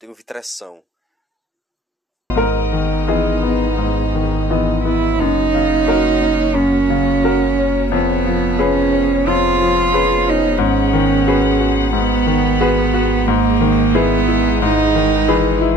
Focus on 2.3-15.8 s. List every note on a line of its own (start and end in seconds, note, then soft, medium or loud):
2.30 5.20 G#1 medium
2.30 2.35 G#2 soft
2.30 2.41 D#3 soft
2.30 2.40 B3 soft
2.30 2.41 F4 soft
2.30 2.41 F#4 soft
2.30 2.40 B4 medium
2.30 2.40 D#5 soft
2.30 5.20 D#5 soft
2.35 3.75 G#2 soft
2.35 5.16 B3 soft
2.35 5.20 G#4 soft
2.35 3.05 A#4 medium
2.40 4.83 D#4 soft
2.72 3.30 D#3 soft
3.08 3.41 E3 soft
3.08 3.40 B3 soft
3.08 4.81 G#4 soft
3.08 3.41 D#5 soft
3.43 4.00 B3 soft
3.78 5.16 G#2 soft
4.15 4.71 D#3 soft
4.50 4.82 E3 soft
4.50 4.82 B3 soft
4.50 4.82 D#5 soft
4.84 5.20 B3 soft
4.84 5.21 E4 medium
5.19 7.94 F#1 medium
5.19 6.52 F#2 medium
5.19 7.89 A#3 soft
5.19 6.57 D#4 medium
5.19 7.88 F#4 soft
5.19 10.56 C#5 soft
5.54 6.09 C#3 soft
5.87 6.18 C#4 soft
5.87 6.19 F#4 soft
5.87 6.19 A#4 soft
6.21 6.76 C#4 soft
6.54 7.87 F#2 soft
6.54 7.92 C#4 medium
6.90 7.45 C#3 soft
7.24 7.55 C#4 soft
7.24 7.55 F#4 soft
7.24 7.55 A#4 soft
7.58 7.92 C#4 soft
7.92 10.61 F1 medium
7.92 9.22 F2 medium
7.92 8.63 B3 medium
7.92 13.29 B3 soft
7.92 13.27 G#4 soft
8.26 8.80 F3 soft
8.59 8.89 C#4 soft
8.59 9.30 C#4 medium
8.59 8.89 G#4 soft
8.59 8.90 B4 soft
8.92 9.46 C#4 soft
9.27 10.56 F2 soft
9.27 10.31 F4 medium
9.60 10.13 F3 soft
9.93 10.23 C#4 soft
9.93 10.24 G#4 soft
9.93 10.24 B4 soft
10.27 10.60 C#4 soft
10.27 10.62 D#4 medium
10.58 15.76 G#1 medium
10.58 11.89 G#2 medium
10.58 11.94 C#4 medium
10.58 13.27 F#5 soft
10.93 11.47 D#3 soft
11.27 11.57 F#4 soft
11.27 11.58 G#4 soft
11.27 11.58 B4 soft
11.60 12.14 F#4 soft
11.93 13.23 G#2 soft
11.93 13.28 B3 medium
12.26 12.80 D#3 soft
12.60 12.91 F#4 soft
12.60 12.91 G#4 soft
12.60 12.91 B4 medium
12.94 13.28 F#4 medium
13.26 14.58 G#2 medium
13.26 15.76 G#3 medium
13.26 13.97 A#3 medium
13.26 15.76 G#4 medium
13.26 15.76 D#5 medium
13.60 14.14 D#3 medium
13.94 14.64 B3 medium
13.94 14.25 E4 soft
13.94 14.25 G#4 soft
13.94 14.25 B4 medium
14.27 14.81 E4 soft
14.62 15.76 G#2 medium
14.62 15.62 D#4 medium
14.95 15.48 D#3 soft
15.28 15.58 E3 medium
15.28 15.58 G#4 medium
15.28 15.59 B4 medium
15.61 15.76 E4 medium